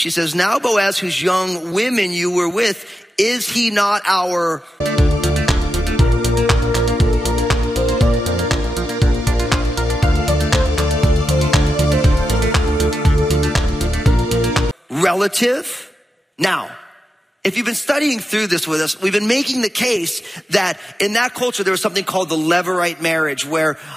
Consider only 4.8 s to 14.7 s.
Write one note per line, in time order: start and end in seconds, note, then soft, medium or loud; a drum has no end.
4.80 5.08 D3 medium
4.80 5.08 A3 medium
4.80 5.08 D4 medium
4.80 5.08 F4 medium
4.80 5.08 A4 loud
4.80 5.95 A4 medium
4.80 5.45 D5 loud
4.80 5.95 D5 medium
4.80 5.95 F5 medium
4.80 9.98 D6 medium
4.86 4.94 A3 medium
4.86 closed hi-hat medium
4.98 5.17 D2 medium
4.98 5.06 D3 medium
4.98 kick loud
4.98 closed hi-hat medium
5.11 5.46 D3 medium
5.11 5.46 A3 medium
5.11 5.46 D4 medium
5.11 5.46 F4 medium
5.11 5.46 A4 medium
5.11 closed hi-hat soft
5.23 5.42 D2 loud
5.23 5.28 F3 medium
5.23 closed hi-hat loud
5.36 5.44 A3 medium
5.36 closed hi-hat medium
5.49 5.67 D1 loud
5.49 5.96 D3 medium
5.49 5.57 D3 medium
5.49 5.96 A3 medium
5.49 5.96 D4 medium
5.49 5.96 F4 medium
5.49 5.96 A4 medium
5.49 kick loud
5.49 clap loud
5.49 closed hi-hat medium
5.61 closed hi-hat soft
5.74 5.92 D1 medium
5.74 5.79 F3 medium
5.74 closed hi-hat medium
5.87 5.95 A3 medium
5.87 closed hi-hat medium
5.99 6.17 A#1 loud
5.99 6.34 A#2 medium
5.99 6.07 D3 medium
5.99 6.34 A#3 medium
5.99 6.34 D4 medium
5.99 6.34 F4 medium
5.99 9.99 A#4 medium
5.99 6.34 A#4 loud
5.99 7.02 A#4 loud
5.99 14.71 D5 medium
5.99 14.71 F5 medium
5.99 kick loud
5.99 closed hi-hat medium
6.12 closed hi-hat soft
6.24 6.43 A#1 medium
6.24 6.29 F3 medium
6.24 closed hi-hat loud
6.37 6.72 A#2 medium
6.37 6.72 A#3 medium
6.37 6.45 A#3 medium
6.37 6.72 D4 medium
6.37 6.72 F4 medium
6.37 6.72 A#4 medium
6.37 closed hi-hat medium
6.50 6.59 A#1 medium
6.50 6.58 D3 medium
6.50 kick loud
6.50 clap loud
6.50 closed hi-hat soft
6.62 6.71 A#1 loud
6.62 closed hi-hat soft
6.75 6.93 A#1 medium
6.75 7.10 A#2 medium
6.75 6.80 F3 medium
6.75 7.10 A#3 medium
6.75 7.10 D4 medium
6.75 7.10 F4 medium
6.75 7.10 A#4 medium
6.75 clap medium
6.75 closed hi-hat medium
6.88 6.96 A#3 medium
6.88 closed hi-hat medium
7.00 7.18 A#1 loud
7.00 7.08 D3 medium
7.00 7.27 A4 medium
7.00 kick loud
7.00 closed hi-hat medium
7.12 7.47 A#2 medium
7.12 7.47 A#3 medium
7.12 7.47 D4 medium
7.12 7.47 F4 medium
7.12 7.47 A#4 medium
7.12 closed hi-hat soft
7.25 7.43 A#1 medium
7.25 7.30 F3 medium
7.25 7.77 A#4 loud
7.25 closed hi-hat medium
7.38 7.46 A#3 medium
7.38 closed hi-hat medium
7.50 7.69 A#1 medium
7.50 7.98 A#2 medium
7.50 7.59 D3 medium
7.50 7.98 A#3 medium
7.50 7.98 D4 medium
7.50 7.98 F4 medium
7.50 7.98 A#4 medium
7.50 kick loud
7.50 clap loud
7.50 closed hi-hat medium
7.63 closed hi-hat soft
7.76 7.94 A#1 loud
7.76 7.81 F3 medium
7.76 8.03 C5 loud
7.76 closed hi-hat medium
7.89 7.96 A#3 medium
7.89 closed hi-hat medium
8.01 8.36 A#2 loud
8.01 8.19 A#2 medium
8.01 8.09 D3 medium
8.01 8.36 A#3 medium
8.01 8.36 D4 medium
8.01 8.36 F4 medium
8.01 8.36 A#4 loud
8.01 8.51 D5 loud
8.01 kick loud
8.01 closed hi-hat soft
8.14 closed hi-hat soft
8.26 8.44 F2 medium
8.26 8.31 F3 medium
8.26 closed hi-hat medium
8.39 8.73 A#2 medium
8.39 8.73 A#3 medium
8.39 8.47 A#3 medium
8.39 8.73 D4 medium
8.39 8.73 F4 medium
8.39 8.74 A#4 medium
8.39 closed hi-hat medium
8.51 8.60 A#1 loud
8.51 8.59 D3 medium
8.51 kick loud
8.51 clap loud
8.51 closed hi-hat medium
8.64 8.73 A#1 loud
8.64 closed hi-hat soft
8.76 8.86 A#1 loud
8.76 9.11 A#2 medium
8.76 8.81 F3 medium
8.76 9.11 A#3 medium
8.76 9.11 D4 medium
8.76 9.11 F4 medium
8.76 9.11 A#4 medium
8.76 closed hi-hat medium
8.89 8.97 A#3 medium
8.89 closed hi-hat medium
9.02 9.20 A#1 medium
9.02 9.10 D3 medium
9.02 kick loud
9.02 closed hi-hat soft
9.14 9.37 A#2 medium
9.14 9.37 A#3 medium
9.14 9.37 D4 medium
9.14 9.37 F4 medium
9.14 9.37 A#4 medium
9.14 closed hi-hat soft
9.27 9.45 A#1 medium
9.27 9.32 D4 loud
9.27 kick medium
9.27 closed hi-hat medium
9.40 9.62 A#2 loud
9.40 9.62 A#3 medium
9.40 9.62 D4 medium
9.40 9.62 F4 medium
9.40 9.44 F4 medium
9.40 9.62 C5 loud
9.40 closed hi-hat medium
9.52 9.70 A#1 medium
9.52 9.60 F4 medium
9.52 kick loud
9.52 clap loud
9.52 closed hi-hat soft
9.65 9.74 A#2 medium
9.65 9.74 A#3 medium
9.65 9.74 D4 medium
9.65 9.74 F4 medium
9.65 9.74 C5 medium
9.65 closed hi-hat soft
9.77 9.96 A#1 medium
9.77 10.00 A#3 medium
9.77 10.00 D4 medium
9.77 9.99 F4 medium
9.77 9.99 A#4 medium
9.77 9.82 A#4 medium
9.77 closed hi-hat medium
9.90 10.02 D4 medium
9.90 closed hi-hat medium
10.02 10.21 D2 loud
10.02 10.11 D3 medium
10.02 10.37 D3 loud
10.02 10.37 A3 medium
10.02 10.37 D4 medium
10.02 10.37 F4 medium
10.02 10.37 A4 loud
10.02 14.02 A4 medium
10.02 10.26 F5 loud
10.02 14.02 D6 medium
10.02 kick loud
10.02 closed hi-hat medium
10.15 closed hi-hat soft
10.28 10.46 D2 medium
10.28 10.33 F3 medium
10.28 10.39 D5 loud
10.28 closed hi-hat medium
10.40 10.75 D3 medium
10.40 10.48 A3 medium
10.40 10.75 A3 medium
10.40 10.75 D4 medium
10.40 10.75 F4 medium
10.40 10.75 A4 loud
10.40 closed hi-hat medium
10.53 10.62 D2 medium
10.53 10.61 D3 medium
10.53 10.64 C5 loud
10.53 kick loud
10.53 clap loud
10.53 closed hi-hat medium
10.66 10.75 D2 loud
10.66 closed hi-hat soft
10.78 10.96 D2 medium
10.78 11.13 D3 medium
10.78 10.83 F3 medium
10.78 11.13 A3 medium
10.78 11.13 D4 medium
10.78 11.13 F4 medium
10.78 11.13 A4 loud
10.78 11.30 D5 loud
10.78 clap soft
10.78 closed hi-hat medium
10.91 10.99 A3 medium
10.91 closed hi-hat medium
11.03 11.22 D2 loud
11.03 11.12 D3 medium
11.03 kick loud
11.03 closed hi-hat medium
11.16 11.51 D3 medium
11.16 11.51 A3 medium
11.16 11.51 D4 medium
11.16 11.51 F4 medium
11.16 11.51 A4 medium
11.16 closed hi-hat soft
11.29 11.47 D2 medium
11.29 11.34 F3 medium
11.29 11.53 C5 loud
11.29 closed hi-hat medium
11.41 11.49 A3 medium
11.41 closed hi-hat medium
11.54 11.72 D2 medium
11.54 12.01 D3 medium
11.54 11.62 D3 medium
11.54 12.01 A3 medium
11.54 12.01 D4 medium
11.54 12.01 F4 medium
11.54 12.01 A4 medium
11.54 11.93 D5 loud
11.54 kick loud
11.54 clap loud
11.54 closed hi-hat medium
11.67 closed hi-hat soft
11.79 11.97 D2 loud
11.79 11.84 F3 medium
11.79 closed hi-hat medium
11.92 12.00 A3 medium
11.92 12.31 C5 loud
11.92 closed hi-hat medium
12.04 12.23 D1 medium
12.04 12.39 D3 loud
12.04 12.12 D3 medium
12.04 12.39 A3 medium
12.04 12.39 D4 medium
12.04 12.39 F4 medium
12.04 12.39 A4 loud
12.04 kick loud
12.04 closed hi-hat medium
12.17 closed hi-hat soft
12.29 12.48 A1 loud
12.29 12.34 F3 medium
12.29 12.56 A#4 medium
12.29 closed hi-hat loud
12.42 12.77 D3 medium
12.42 12.50 A3 medium
12.42 12.77 A3 medium
12.42 12.77 D4 medium
12.42 12.77 F4 medium
12.42 12.77 A4 loud
12.42 closed hi-hat medium
12.55 12.64 D2 loud
12.55 12.63 D3 medium
12.55 13.81 A4 medium
12.55 kick loud
12.55 clap loud
12.55 closed hi-hat medium
12.67 12.76 D2 loud
12.67 closed hi-hat soft
12.80 12.89 D2 loud
12.80 13.15 D3 medium
12.80 12.85 F3 medium
12.80 13.15 A3 medium
12.80 13.15 D4 medium
12.80 13.15 F4 medium
12.80 13.15 A4 loud
12.80 closed hi-hat medium
12.93 13.01 A3 medium
12.93 closed hi-hat medium
13.05 13.23 D2 medium
13.05 13.13 D3 medium
13.05 kick loud
13.05 closed hi-hat medium
13.18 13.52 D3 medium
13.18 13.52 A3 medium
13.18 13.52 D4 medium
13.18 13.52 F4 medium
13.18 13.52 A4 medium
13.18 closed hi-hat soft
13.30 13.49 D2 medium
13.30 13.35 F3 medium
13.30 closed hi-hat medium
13.43 13.51 A3 medium
13.43 closed hi-hat medium
13.55 13.74 D1 loud
13.55 14.03 D3 medium
13.55 13.64 D3 medium
13.55 14.03 A3 medium
13.55 14.03 D4 medium
13.55 14.03 F4 medium
13.55 14.03 A4 medium
13.55 kick loud
13.55 clap loud
13.55 closed hi-hat medium
13.68 closed hi-hat soft
13.81 13.99 D1 loud
13.81 13.86 F3 medium
13.81 closed hi-hat medium
13.93 14.01 A3 medium
13.93 closed hi-hat medium
14.06 14.24 A#1 loud
14.06 14.41 A#2 medium
14.06 14.14 D3 medium
14.06 14.41 A#3 medium
14.06 14.41 D4 medium
14.06 14.41 F4 medium
14.06 14.41 A#4 loud
14.06 14.71 A#4 medium
14.06 14.71 A#4 loud
14.06 14.71 D6 medium
14.06 kick loud
14.06 closed hi-hat medium
14.19 closed hi-hat soft
14.31 14.49 A#1 medium
14.31 14.36 F3 medium
14.31 closed hi-hat loud
14.44 14.71 A#2 medium
14.44 14.52 A#3 medium
14.44 14.71 A#3 medium
14.44 14.71 D4 medium
14.44 14.71 F4 medium
14.44 14.71 A#4 loud
14.44 closed hi-hat medium
14.56 14.65 A#1 medium
14.56 14.64 D3 medium
14.56 kick loud
14.56 clap loud
14.56 closed hi-hat medium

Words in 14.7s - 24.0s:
relative? Now, if you've been studying through this with us, we've been making the case that in that culture there was something called the Levirate marriage, where